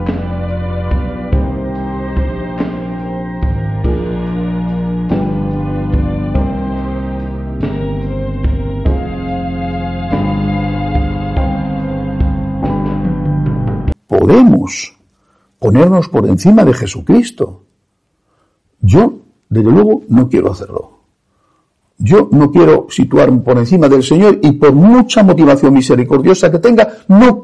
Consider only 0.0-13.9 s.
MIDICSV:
0, 0, Header, 1, 6, 480
1, 0, Start_track
1, 0, Key_signature, -3, "minor"
1, 0, Tempo, 836820
1, 762, Time_signature, 6, 3, 24, 8
1, 7987, End_track
2, 0, Start_track
2, 0, Title_t, "String section"
2, 0, Program_c, 0, 48
2, 56, Note_on_c, 0, 71, 67
2, 59, Note_on_c, 0, 65, 71
2, 59, Note_on_c, 0, 74, 96
2, 747, Note_off_c, 0, 71, 0
2, 748, Note_off_c, 0, 65, 0
2, 771, Note_off_c, 0, 74, 0
2, 778, Note_on_c, 0, 63, 56
2, 778, Note_on_c, 0, 67, 66
2, 783, Note_on_c, 0, 72, 90
2, 1510, Note_on_c, 0, 70, 64
2, 1708, Note_off_c, 0, 63, 0
2, 1709, Note_off_c, 0, 67, 0
2, 1711, Note_off_c, 0, 72, 0
2, 1721, Note_off_c, 0, 70, 0
2, 1747, Note_on_c, 0, 72, 66
2, 1975, Note_off_c, 0, 72, 0
2, 1977, Note_on_c, 0, 65, 55
2, 1980, Note_on_c, 0, 62, 64
2, 1994, Note_on_c, 0, 70, 83
2, 2908, Note_off_c, 0, 65, 0
2, 2910, Note_off_c, 0, 62, 0
2, 2937, Note_on_c, 0, 65, 66
2, 2939, Note_on_c, 0, 62, 65
2, 2940, Note_off_c, 0, 70, 0
2, 2945, Note_on_c, 0, 71, 78
2, 3175, Note_off_c, 0, 71, 0
2, 3187, Note_on_c, 0, 71, 82
2, 3399, Note_off_c, 0, 71, 0
2, 3432, Note_on_c, 0, 74, 85
2, 3628, Note_off_c, 0, 65, 0
2, 3629, Note_off_c, 0, 62, 0
2, 3651, Note_on_c, 0, 63, 66
2, 3653, Note_on_c, 0, 67, 65
2, 3657, Note_on_c, 0, 72, 85
2, 3658, Note_off_c, 0, 74, 0
2, 4190, Note_off_c, 0, 72, 0
2, 4344, Note_off_c, 0, 63, 0
2, 4345, Note_off_c, 0, 67, 0
2, 4368, Note_on_c, 0, 70, 93
2, 4589, Note_off_c, 0, 70, 0
2, 4611, Note_on_c, 0, 72, 90
2, 4847, Note_off_c, 0, 72, 0
2, 4852, Note_on_c, 0, 70, 83
2, 5084, Note_on_c, 0, 77, 115
2, 5085, Note_on_c, 0, 68, 77
2, 5085, Note_on_c, 0, 72, 73
2, 5088, Note_off_c, 0, 70, 0
2, 7458, Note_off_c, 0, 68, 0
2, 7458, Note_off_c, 0, 72, 0
2, 7481, Note_off_c, 0, 77, 0
2, 7987, End_track
3, 0, Start_track
3, 0, Title_t, "Upright piano"
3, 0, Program_c, 1, 0
3, 0, Control_c, 1, 64, 127
3, 0, Note_on_c, 1, 43, 47
3, 0, Note_on_c, 1, 59, 56
3, 0, Note_on_c, 1, 62, 47
3, 0, Note_on_c, 1, 65, 49
3, 0, Note_on_c, 1, 67, 57
3, 735, Note_off_c, 1, 59, 0
3, 738, Note_off_c, 1, 62, 0
3, 741, Note_off_c, 1, 65, 0
3, 742, Note_off_c, 1, 67, 0
3, 754, Note_on_c, 1, 58, 52
3, 755, Note_on_c, 1, 60, 44
3, 758, Note_on_c, 1, 51, 48
3, 762, Note_on_c, 1, 48, 51
3, 763, Note_on_c, 1, 67, 57
3, 770, Control_c, 1, 64, 0
3, 774, Note_off_c, 1, 43, 0
3, 859, Control_c, 1, 64, 127
3, 1460, Note_off_c, 1, 48, 0
3, 2177, Note_off_c, 1, 58, 0
3, 2178, Note_off_c, 1, 60, 0
3, 2179, Note_off_c, 1, 51, 0
3, 2181, Note_off_c, 1, 67, 0
3, 2201, Note_on_c, 1, 58, 58
3, 2206, Note_on_c, 1, 62, 46
3, 2206, Note_on_c, 1, 65, 49
3, 2207, Note_on_c, 1, 46, 53
3, 2209, Note_on_c, 1, 68, 54
3, 2212, Control_c, 1, 64, 0
3, 2297, Control_c, 1, 64, 127
3, 2903, Note_off_c, 1, 46, 0
3, 2911, Note_off_c, 1, 62, 0
3, 2913, Note_off_c, 1, 65, 0
3, 2919, Note_on_c, 1, 62, 49
3, 2920, Note_on_c, 1, 59, 58
3, 2922, Note_on_c, 1, 65, 53
3, 2923, Note_off_c, 1, 58, 0
3, 2923, Note_on_c, 1, 43, 56
3, 2926, Note_on_c, 1, 67, 61
3, 2927, Note_off_c, 1, 68, 0
3, 2932, Control_c, 1, 64, 0
3, 3032, Control_c, 1, 64, 127
3, 3621, Note_off_c, 1, 43, 0
3, 3634, Note_off_c, 1, 67, 0
3, 3634, Note_on_c, 1, 60, 54
3, 3637, Note_on_c, 1, 63, 49
3, 3641, Note_on_c, 1, 48, 59
3, 3642, Note_off_c, 1, 59, 0
3, 3642, Note_off_c, 1, 62, 0
3, 3642, Note_on_c, 1, 67, 50
3, 3643, Note_off_c, 1, 65, 0
3, 3649, Note_on_c, 1, 70, 58
3, 3652, Control_c, 1, 64, 0
3, 3764, Control_c, 1, 64, 127
3, 4339, Note_off_c, 1, 48, 0
3, 5055, Note_off_c, 1, 60, 0
3, 5056, Note_off_c, 1, 63, 0
3, 5059, Note_off_c, 1, 67, 0
3, 5062, Note_off_c, 1, 70, 0
3, 5076, Note_on_c, 1, 63, 55
3, 5076, Note_on_c, 1, 68, 51
3, 5078, Note_on_c, 1, 65, 51
3, 5084, Note_on_c, 1, 72, 59
3, 5090, Control_c, 1, 64, 0
3, 5195, Control_c, 1, 64, 127
3, 5795, Note_off_c, 1, 65, 0
3, 5799, Note_off_c, 1, 63, 0
3, 5799, Note_off_c, 1, 68, 0
3, 5799, Note_on_c, 1, 62, 74
3, 5803, Note_off_c, 1, 72, 0
3, 5803, Note_on_c, 1, 43, 71
3, 5804, Note_on_c, 1, 55, 61
3, 5804, Note_on_c, 1, 65, 67
3, 5806, Note_on_c, 1, 83, 81
3, 5809, Control_c, 1, 64, 0
3, 5927, Control_c, 1, 64, 127
3, 6499, Note_off_c, 1, 43, 0
3, 6519, Note_off_c, 1, 62, 0
3, 6521, Note_on_c, 1, 60, 68
3, 6521, Note_on_c, 1, 63, 63
3, 6521, Note_on_c, 1, 79, 63
3, 6522, Note_off_c, 1, 55, 0
3, 6522, Note_off_c, 1, 65, 0
3, 6523, Note_off_c, 1, 83, 0
3, 6523, Note_on_c, 1, 43, 70
3, 6528, Control_c, 1, 64, 0
3, 6529, Note_on_c, 1, 72, 71
3, 6634, Control_c, 1, 64, 127
3, 7218, Note_off_c, 1, 43, 0
3, 7232, Note_off_c, 1, 79, 0
3, 7237, Note_on_c, 1, 47, 68
3, 7238, Note_on_c, 1, 62, 62
3, 7240, Note_off_c, 1, 60, 0
3, 7240, Note_off_c, 1, 63, 0
3, 7240, Note_on_c, 1, 43, 68
3, 7241, Note_on_c, 1, 79, 61
3, 7244, Note_off_c, 1, 72, 0
3, 7246, Note_on_c, 1, 68, 55
3, 7249, Control_c, 1, 64, 0
3, 7281, Note_off_c, 1, 68, 0
3, 7284, Note_on_c, 1, 83, 72
3, 7334, Control_c, 1, 64, 127
3, 7936, Note_off_c, 1, 43, 0
3, 7957, Note_off_c, 1, 47, 0
3, 7958, Note_off_c, 1, 62, 0
3, 7958, Note_on_c, 1, 51, 45
3, 7960, Note_off_c, 1, 79, 0
3, 7962, Note_on_c, 1, 58, 43
3, 7968, Control_c, 1, 64, 0
3, 7969, Note_on_c, 1, 62, 51
3, 7981, Note_off_c, 1, 83, 0
3, 7987, Note_off_c, 1, 51, 0
3, 7987, Note_off_c, 1, 58, 0
3, 7987, Note_off_c, 1, 62, 0
3, 7987, End_track
4, 0, Start_track
4, 0, Title_t, "Tonewheel organ"
4, 0, Program_c, 2, 16
4, 0, Note_on_c, 2, 67, 57
4, 0, Note_on_c, 2, 74, 49
4, 0, Note_on_c, 2, 77, 50
4, 0, Note_on_c, 2, 83, 59
4, 740, Note_off_c, 2, 77, 0
4, 749, Note_off_c, 2, 74, 0
4, 749, Note_off_c, 2, 83, 0
4, 750, Note_off_c, 2, 67, 0
4, 765, Note_on_c, 2, 67, 54
4, 766, Note_on_c, 2, 72, 45
4, 766, Note_on_c, 2, 79, 50
4, 770, Note_on_c, 2, 82, 62
4, 2191, Note_off_c, 2, 67, 0
4, 2191, Note_off_c, 2, 72, 0
4, 2192, Note_off_c, 2, 79, 0
4, 2193, Note_off_c, 2, 82, 0
4, 2205, Note_on_c, 2, 58, 50
4, 2208, Note_on_c, 2, 53, 58
4, 2210, Note_on_c, 2, 68, 62
4, 2213, Note_on_c, 2, 62, 49
4, 2918, Note_off_c, 2, 58, 0
4, 2920, Note_off_c, 2, 68, 0
4, 2924, Note_on_c, 2, 67, 61
4, 2925, Note_on_c, 2, 59, 46
4, 3632, Note_off_c, 2, 53, 0
4, 3634, Note_off_c, 2, 62, 0
4, 3636, Note_off_c, 2, 67, 0
4, 3637, Note_off_c, 2, 59, 0
4, 3640, Note_on_c, 2, 51, 63
4, 3641, Note_on_c, 2, 58, 55
4, 3642, Note_on_c, 2, 60, 55
4, 3643, Note_on_c, 2, 67, 62
4, 5067, Note_off_c, 2, 58, 0
4, 5068, Note_off_c, 2, 67, 0
4, 5083, Note_on_c, 2, 65, 66
4, 5084, Note_on_c, 2, 56, 52
4, 5779, Note_off_c, 2, 51, 0
4, 5779, Note_off_c, 2, 60, 0
4, 5795, Note_off_c, 2, 56, 0
4, 5811, Note_on_c, 2, 47, 47
4, 5811, Note_on_c, 2, 50, 60
4, 5813, Note_on_c, 2, 55, 47
4, 6507, Note_off_c, 2, 65, 0
4, 6518, Note_off_c, 2, 47, 0
4, 6519, Note_off_c, 2, 50, 0
4, 6520, Note_off_c, 2, 55, 0
4, 6530, Note_on_c, 2, 79, 69
4, 6532, Note_on_c, 2, 60, 57
4, 6533, Note_on_c, 2, 51, 59
4, 7238, Note_off_c, 2, 60, 0
4, 7238, Note_off_c, 2, 79, 0
4, 7239, Note_off_c, 2, 51, 0
4, 7248, Note_on_c, 2, 50, 50
4, 7252, Note_on_c, 2, 47, 47
4, 7253, Note_on_c, 2, 79, 62
4, 7956, Note_off_c, 2, 50, 0
4, 7958, Note_off_c, 2, 47, 0
4, 7958, Note_off_c, 2, 79, 0
4, 7962, Note_on_c, 2, 51, 54
4, 7965, Note_on_c, 2, 58, 52
4, 7965, Note_on_c, 2, 60, 54
4, 7967, Note_on_c, 2, 67, 61
4, 7987, Note_off_c, 2, 51, 0
4, 7987, Note_off_c, 2, 58, 0
4, 7987, Note_off_c, 2, 60, 0
4, 7987, Note_off_c, 2, 67, 0
4, 7987, End_track
5, 0, Start_track
5, 0, Title_t, "Slap bass"
5, 0, Program_c, 3, 36
5, 0, Note_on_c, 3, 29, 68
5, 500, Note_off_c, 3, 29, 0
5, 524, Note_on_c, 3, 35, 80
5, 744, Note_off_c, 3, 35, 0
5, 759, Note_on_c, 3, 36, 87
5, 1219, Note_off_c, 3, 36, 0
5, 1243, Note_on_c, 3, 34, 78
5, 1941, Note_off_c, 3, 34, 0
5, 1965, Note_on_c, 3, 32, 70
5, 2185, Note_off_c, 3, 32, 0
5, 2208, Note_on_c, 3, 34, 83
5, 2903, Note_off_c, 3, 34, 0
5, 2927, Note_on_c, 3, 31, 80
5, 3622, Note_off_c, 3, 31, 0
5, 3645, Note_on_c, 3, 36, 88
5, 4341, Note_off_c, 3, 36, 0
5, 4358, Note_on_c, 3, 31, 70
5, 5057, Note_off_c, 3, 31, 0
5, 5085, Note_on_c, 3, 29, 89
5, 5780, Note_off_c, 3, 29, 0
5, 5799, Note_on_c, 3, 31, 83
5, 6497, Note_off_c, 3, 31, 0
5, 6523, Note_on_c, 3, 31, 85
5, 7218, Note_off_c, 3, 31, 0
5, 7243, Note_on_c, 3, 31, 80
5, 7938, Note_off_c, 3, 31, 0
5, 7963, Note_on_c, 3, 36, 90
5, 7987, Note_off_c, 3, 36, 0
5, 7987, End_track
6, 0, Start_track
6, 0, Title_t, "Drums"
6, 36, Note_on_c, 9, 42, 66
6, 41, Note_on_c, 9, 39, 77
6, 49, Note_on_c, 9, 38, 95
6, 93, Note_off_c, 9, 42, 0
6, 99, Note_off_c, 9, 39, 0
6, 107, Note_off_c, 9, 38, 0
6, 278, Note_on_c, 9, 42, 40
6, 335, Note_off_c, 9, 42, 0
6, 521, Note_on_c, 9, 42, 42
6, 524, Note_on_c, 9, 36, 78
6, 578, Note_off_c, 9, 42, 0
6, 581, Note_off_c, 9, 36, 0
6, 759, Note_on_c, 9, 42, 67
6, 762, Note_on_c, 9, 36, 86
6, 816, Note_off_c, 9, 42, 0
6, 819, Note_off_c, 9, 36, 0
6, 1005, Note_on_c, 9, 42, 42
6, 1062, Note_off_c, 9, 42, 0
6, 1243, Note_on_c, 9, 36, 76
6, 1244, Note_on_c, 9, 42, 42
6, 1301, Note_off_c, 9, 36, 0
6, 1301, Note_off_c, 9, 42, 0
6, 1480, Note_on_c, 9, 42, 66
6, 1483, Note_on_c, 9, 39, 68
6, 1493, Note_on_c, 9, 38, 104
6, 1537, Note_off_c, 9, 42, 0
6, 1540, Note_off_c, 9, 39, 0
6, 1550, Note_off_c, 9, 38, 0
6, 1717, Note_on_c, 9, 42, 44
6, 1775, Note_off_c, 9, 42, 0
6, 1959, Note_on_c, 9, 42, 42
6, 1965, Note_on_c, 9, 36, 82
6, 2017, Note_off_c, 9, 42, 0
6, 2023, Note_off_c, 9, 36, 0
6, 2205, Note_on_c, 9, 36, 84
6, 2207, Note_on_c, 9, 49, 71
6, 2262, Note_off_c, 9, 36, 0
6, 2264, Note_off_c, 9, 49, 0
6, 2446, Note_on_c, 9, 42, 47
6, 2504, Note_off_c, 9, 42, 0
6, 2688, Note_on_c, 9, 42, 48
6, 2745, Note_off_c, 9, 42, 0
6, 2922, Note_on_c, 9, 42, 75
6, 2935, Note_on_c, 9, 38, 104
6, 2979, Note_off_c, 9, 42, 0
6, 2992, Note_off_c, 9, 38, 0
6, 3160, Note_on_c, 9, 42, 46
6, 3218, Note_off_c, 9, 42, 0
6, 3399, Note_on_c, 9, 42, 46
6, 3405, Note_on_c, 9, 36, 77
6, 3456, Note_off_c, 9, 42, 0
6, 3462, Note_off_c, 9, 36, 0
6, 3644, Note_on_c, 9, 36, 87
6, 3645, Note_on_c, 9, 42, 72
6, 3701, Note_off_c, 9, 36, 0
6, 3702, Note_off_c, 9, 42, 0
6, 3886, Note_on_c, 9, 42, 47
6, 3943, Note_off_c, 9, 42, 0
6, 4128, Note_on_c, 9, 42, 48
6, 4185, Note_off_c, 9, 42, 0
6, 4363, Note_on_c, 9, 42, 75
6, 4376, Note_on_c, 9, 38, 94
6, 4420, Note_off_c, 9, 42, 0
6, 4434, Note_off_c, 9, 38, 0
6, 4601, Note_on_c, 9, 42, 46
6, 4658, Note_off_c, 9, 42, 0
6, 4837, Note_on_c, 9, 42, 45
6, 4844, Note_on_c, 9, 36, 80
6, 4895, Note_off_c, 9, 42, 0
6, 4901, Note_off_c, 9, 36, 0
6, 5082, Note_on_c, 9, 36, 98
6, 5082, Note_on_c, 9, 42, 77
6, 5139, Note_off_c, 9, 36, 0
6, 5140, Note_off_c, 9, 42, 0
6, 5323, Note_on_c, 9, 42, 47
6, 5380, Note_off_c, 9, 42, 0
6, 5566, Note_on_c, 9, 42, 50
6, 5623, Note_off_c, 9, 42, 0
6, 5798, Note_on_c, 9, 42, 76
6, 5811, Note_on_c, 9, 38, 116
6, 5855, Note_off_c, 9, 42, 0
6, 5868, Note_off_c, 9, 38, 0
6, 6039, Note_on_c, 9, 42, 47
6, 6097, Note_off_c, 9, 42, 0
6, 6279, Note_on_c, 9, 42, 48
6, 6283, Note_on_c, 9, 36, 83
6, 6336, Note_off_c, 9, 42, 0
6, 6340, Note_off_c, 9, 36, 0
6, 6519, Note_on_c, 9, 42, 77
6, 6520, Note_on_c, 9, 36, 95
6, 6576, Note_off_c, 9, 42, 0
6, 6578, Note_off_c, 9, 36, 0
6, 6763, Note_on_c, 9, 42, 47
6, 6821, Note_off_c, 9, 42, 0
6, 7000, Note_on_c, 9, 36, 86
6, 7001, Note_on_c, 9, 42, 50
6, 7058, Note_off_c, 9, 36, 0
6, 7058, Note_off_c, 9, 42, 0
6, 7250, Note_on_c, 9, 38, 59
6, 7308, Note_off_c, 9, 38, 0
6, 7370, Note_on_c, 9, 38, 45
6, 7427, Note_off_c, 9, 38, 0
6, 7484, Note_on_c, 9, 48, 69
6, 7541, Note_off_c, 9, 48, 0
6, 7603, Note_on_c, 9, 47, 65
6, 7660, Note_off_c, 9, 47, 0
6, 7721, Note_on_c, 9, 45, 89
6, 7778, Note_off_c, 9, 45, 0
6, 7844, Note_on_c, 9, 43, 88
6, 7901, Note_off_c, 9, 43, 0
6, 7960, Note_on_c, 9, 36, 99
6, 7961, Note_on_c, 9, 49, 74
6, 7987, Note_off_c, 9, 36, 0
6, 7987, Note_off_c, 9, 49, 0
6, 7987, End_track
0, 0, End_of_file